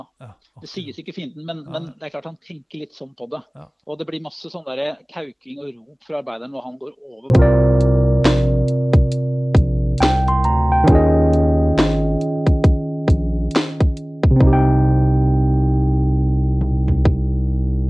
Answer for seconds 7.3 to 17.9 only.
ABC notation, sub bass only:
X:1
M:4/4
L:1/8
Q:"Swing 16ths" 1/4=68
K:Cm
V:1 name="Sub bass" clef=bass
C,,2 B,,, z2 B,,, C,, D,, | E,,2 A,,, z2 B,,, z2 | C,,8 |]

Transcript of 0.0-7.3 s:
da. Ja, det sies ikke fienden, men, men, det er klart han tenker litt sånn på det. Ja. Og det blir masse sånn der kauking og rop fra arbeideren når han går over